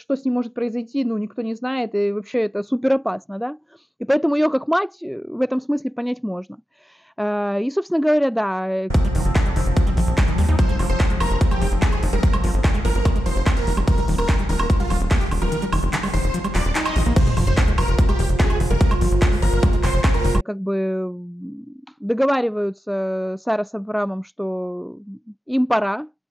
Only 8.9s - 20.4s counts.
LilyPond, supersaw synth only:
\new Staff \with { instrumentName = "Supersaw synth" } { \time 4/4 \key ees \mixolydian \tempo 4 = 146 r1 | c''8 r16 c''8 r16 bes'8 r16 g'8 r16 aes'8 r16 bes'16~ | bes'16 r4 r16 bes'8 r8 c''8 r16 bes'8 r16 | bes'8 r16 bes'8 r16 bes'8 r16 f'8 r16 g'8 r16 bes'16~ |
bes'16 r4 r16 c''8 r8 d''8 r16 ees''8 r16 | c''8 r16 c''8 r16 bes'8 r16 g'8 r16 aes'8 r16 bes'16~ | bes'16 r4 r16 bes'8 r8 c''8 r16 bes'8 r16 | }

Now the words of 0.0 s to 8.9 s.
что с ним может произойти, ну, никто не знает, и вообще это супер опасно, да? И поэтому ее как мать в этом смысле понять можно. Э, и, собственно говоря, да, э,